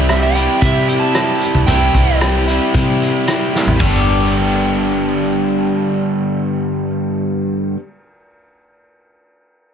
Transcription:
Already playing: C2 C3 E3 G3 C4 E4
0.09 G3 C4 E4 G4 E5, cross-stick, closed hi-hat
0.23 E5
0.35 C3 E3 G3 C4 E4 G5, closed hi-hat
0.61 C3 G3 C4 E4 G4 E5, kick, closed hi-hat
0.88 G5, closed hi-hat
1.00 A5
1.14 G3 C4 E4 G4, cross-stick, closed hi-hat
1.41 C4 E4 G4, closed hi-hat
1.55 C2, kick
1.66 C2 C3 E3 G3 C4 E4 G4 G5, kick, closed hi-hat
1.71 E4
1.94 C2 C4 E4 G4, kick, closed hi-hat
2.20 G3 C4 E4 G4, cross-stick, closed hi-hat
2.48 C3 E3 G3 C4 E4, closed hi-hat
2.74 C3 G3 C4 E4 G4, kick, closed hi-hat
3.02 closed hi-hat
3.27 G3 C4 E4 G4, cross-stick, closed hi-hat
3.53 C4 E4 G4, snare
3.67 A1, floor tom
3.76 G2 D3
3.80 G1 D3 G3 B3 D4 G4, kick, ride
3.85 B3 D4
3.90 G4

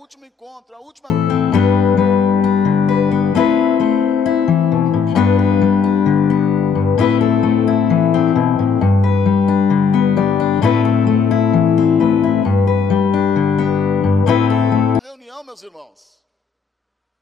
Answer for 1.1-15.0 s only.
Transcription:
Already playing: A2 E3 A3 C4 E4
1.10 A4
1.30 C4
1.52 G2 G3 B3 D4 B4
1.97 G3 B4
2.44 D4
2.65 D3
2.88 B4
3.11 B3
3.35 A3 C4 E4 B4, muted steel-string acoustic guitar stroke
3.80 A3 C5
4.26 E4
4.48 E3
4.72 B2
4.94 A2
5.15 G2 G3 B3 D4 B4
5.39 B4
5.61 G3
5.84 D4
6.06 D3
6.30 B3
6.75 G2
6.98 A2 A3 C4 E4 B4
7.21 A4
7.43 A3
7.68 E4
7.90 E3
8.14 C4
8.35 B2
8.59 A2
8.81 G2
9.04 B4
9.26 G3
9.48 D4
9.70 D3
9.94 B3
10.17 G3 D5
10.40 D4
10.62 A2 A3 C4 E4 B4
10.85 A4
11.07 A3
11.31 E4
11.53 E3
11.78 C4
12.00 A3 B4
12.23 E4
12.45 G2
12.67 B4
12.90 G3
13.14 D4
13.36 D3
13.58 B3
14.04 G2
14.26 A2 A3 C4 E4 B4
14.50 A4
14.72 A3
14.95 E4

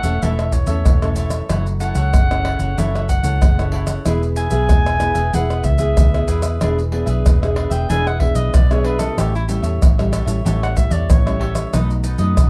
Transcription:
Already playing: E3 F#5
0.03 E1 A3 C#4 A4 C#5 E5, pandeiro, maracas
0.22 E1 E3 A3 C#4 E4 A4 C#5 E5, pandeiro, maracas, surdo
0.39 A4 C#5 E5, pandeiro, tamborim, maracas
0.52 C#5, muted cavaquinho stroke, pandeiro, maracas, surdo
0.67 E2 A3 C#4 A4 C#5 E5, pandeiro, maracas
0.86 E1 E3, pandeiro, tamborim, maracas, surdo
1.02 A3 C#4 A4 C#5 E5, pandeiro, tamborim, maracas
1.16 E4 A4 C#5 E5, pandeiro, maracas
1.30 A4 C#5 E5, pandeiro, tamborim, maracas
1.50 F#1 F#3 C#4 E4 A4 C#5 F#5, pandeiro, tamborim, maracas, surdo
1.66 muted cavaquinho stroke, pandeiro, maracas
1.80 C#4 E4 A4 C#5 F#5, pandeiro, maracas
1.95 C#2 A4 C#5 F#5, pandeiro, maracas
2.14 F#1 C#3, pandeiro, tamborim, maracas, surdo
2.31 C#4 E4 A4 C#5 F#5, pandeiro, tamborim, maracas
2.45 E4 A4 C#5 F#5, pandeiro, tamborim
2.59 F#1 A4 C#5 F#5, pandeiro, maracas
2.77 F#1 F#3 C#4 E4 A4 C#5 E5 F#5, pandeiro, maracas, surdo
2.95 A4 C#5 F#5, pandeiro, tamborim, maracas
3.09 F#5, muted cavaquinho stroke, pandeiro, maracas, surdo
3.23 C#2 C#4 E4 A4 C#5 F#5, pandeiro, maracas
3.41 F#1 C#3, pandeiro, tamborim, maracas, surdo
3.59 C#4 E4 A4 C#5 F#5, pandeiro, tamborim, maracas
3.72 E4 A4 C#5 F#5, pandeiro
3.87 A4 C#5 F#5, pandeiro, tamborim, maracas
4.06 E1 E3 B3 E4 G#4 B4 E5, pandeiro, tamborim, maracas, surdo
4.23 muted cavaquinho stroke, pandeiro, maracas
4.36 E4 G#4 B4 E5 G#5, pandeiro, maracas
4.50 B1 B3 E4 G#4 B4 E5, pandeiro, maracas
4.69 E1 B2, pandeiro, tamborim, maracas, surdo
4.86 G#4 B4 E5, pandeiro, tamborim, maracas
5.00 B3 E4 G#4 B4 E5, pandeiro, tamborim, maracas
5.15 E1 G#4 B4 E5, pandeiro, maracas
5.33 E1 E3 B3 E4 G#4 B4 E5 F#5, pandeiro, maracas, surdo
5.50 G#4 B4 E5, pandeiro, tamborim, maracas
5.64 C#2 E5, muted cavaquinho stroke, pandeiro, maracas, surdo
5.78 B3 E4 G#4 B4 E5, pandeiro, maracas
5.97 D2 B2, pandeiro, tamborim, maracas, surdo
6.14 B3 E4 G#4 B4 E5, pandeiro, tamborim, maracas
6.28 E2 E4 G#4 B4 E5, pandeiro, maracas
6.42 G#4 B4 E5, pandeiro, tamborim, maracas
6.61 E1 E3 B3 D4 G#4 B4 E5, pandeiro, tamborim, maracas, surdo
6.78 muted cavaquinho stroke, pandeiro, maracas
6.92 B3 D4 G#4 B4 E5, pandeiro
7.06 B1 G#4 B4 E5, pandeiro, maracas
7.26 E1 B2, pandeiro, tamborim, maracas, surdo
7.42 B3 D4 G#4 B4 E5, pandeiro, tamborim, maracas
7.55 D4 G#4 B4 E5, pandeiro, tamborim
7.70 E1 G#4 B4 E5 G5, pandeiro, maracas
7.89 E1 E3 B3 D4 G#4 B4 E5 G#5, pandeiro, maracas, surdo
8.06 G#4 E5 F#5, pandeiro, tamborim, maracas
8.20 B3 D4 G#4 E5, muted cavaquinho stroke, pandeiro, surdo
8.35 B1 G#4 B4 D#5 E5, pandeiro, maracas
8.54 B1 B2 D5, pandeiro, tamborim, maracas, surdo
8.71 B3 D4 G#4 B4 C#5 E5, pandeiro, tamborim, maracas
8.84 D4 G#4 B4 E5, pandeiro
8.99 G3 C#4 E4 G#4 A4 B4 E5, pandeiro, tamborim, maracas
9.18 A1 A2 G4 A4 C#5 E5, pandeiro, tamborim, maracas, surdo
9.35 E4, muted cavaquinho stroke, pandeiro, maracas
9.48 G3 C#4 E4 G4 A4 C#5 E5, pandeiro, maracas
9.62 E2 A4 C#5 E5, pandeiro, maracas
9.82 A1 E3, pandeiro, tamborim, maracas, surdo
9.98 G3 C#4 E4 A4 C#5 E5, pandeiro, tamborim, maracas
10.12 G4 A4 C#5 E5, pandeiro, tamborim, maracas
10.26 A1 G3 C#4 E4 A4 C#5 E5, pandeiro, maracas
10.45 A1 A2 G3 C#4 E4 G4 A4 C#5 E5, pandeiro, maracas, surdo
10.62 A4 C#5 E5 F#5, pandeiro, tamborim, maracas
10.75 G3 C#4 E4 E5, muted cavaquinho stroke, pandeiro, maracas, surdo
10.90 E2 A4 C#5 D5 E5, pandeiro, maracas
11.10 A1 E3 C#5, pandeiro, tamborim, maracas, surdo
11.26 G3 C#4 E4 A4 C#5 E5, pandeiro, tamborim, maracas
11.39 G4 A4 C#5 E5, pandeiro
11.55 A4 C#5 E5, pandeiro, tamborim, maracas
11.73 B1 B2 F#3 A3 D#4 A4 B4 D#5, pandeiro, tamborim, maracas, surdo
11.90 muted cavaquinho stroke, pandeiro, maracas
12.04 D#4 A4 B4 D#5, pandeiro, maracas
12.18 F#2 F#3 A3 D#4 A4 B4 D#5, pandeiro, maracas
12.37 B1 F#2, pandeiro, tamborim, maracas, surdo

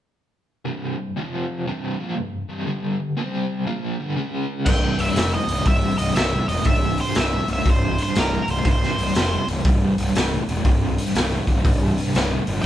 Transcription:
0.65 C2 G2 C3
0.98 C2 G2
1.16 F2 C3 F3
1.66 C2 G2 C3
2.00 A#2 F3 A#3
2.16 C2 G2
2.49 C2 G2 C3
2.66 G2 D3 G3
2.99 G2 D3
3.17 C3 G3 C4
3.65 A#2 F3 A#3
3.99 G2 D3 G3
4.16 C#3 G#3 C#4
4.66 C1 C2 G2 G5, kick, crash
4.98 C1 C2 G2 E5, open hi-hat
5.14 F1 C2 A2, snare, open hi-hat
5.34 D#5
5.48 C1 C2 A2, open hi-hat
5.66 C1 C2 G2 E5, kick, open hi-hat
5.98 C1 C2 G2 D#5, open hi-hat
6.15 C1 C2 A2 E5, snare, open hi-hat
6.48 E1 C2 A2 D#5, open hi-hat
6.64 C1 C2 G2 E5, kick, open hi-hat
6.98 C2 G2 C5, open hi-hat
7.15 C1 C2 A2 E5, snare, open hi-hat
7.48 C1 C2 A2, open hi-hat
7.53 E5
7.65 C1 C2 G2, kick, open hi-hat
7.70 C5
7.98 C2 G2, open hi-hat
8.03 C5
8.15 C1 C2 A2, snare, open hi-hat
8.20 A#4
8.48 C1 C2 A2 C5, open hi-hat
8.65 C1 C2 G2, kick, open hi-hat
8.71 C5
8.83 snare
8.98 C1 C2 G2, open hi-hat
9.15 F1 C2 A2, snare, open hi-hat
9.48 C1 C2 A2, open hi-hat
9.65 C1 C2 G2, kick, open hi-hat
9.98 C1 C2 G2, open hi-hat
10.15 C1 C2 A2, snare, open hi-hat
10.49 E1 C2 A2, open hi-hat
10.65 C1 C2 G2, kick, open hi-hat
10.98 C2 G2, open hi-hat
11.15 C1 C2 A2, snare, open hi-hat
11.47 C1 C2 A2, kick, open hi-hat
11.65 C1 C2 G2, kick, open hi-hat
11.98 C2 G2, open hi-hat
12.14 C1 C2 A2, snare, open hi-hat
12.46 G1 C2 A2, open hi-hat

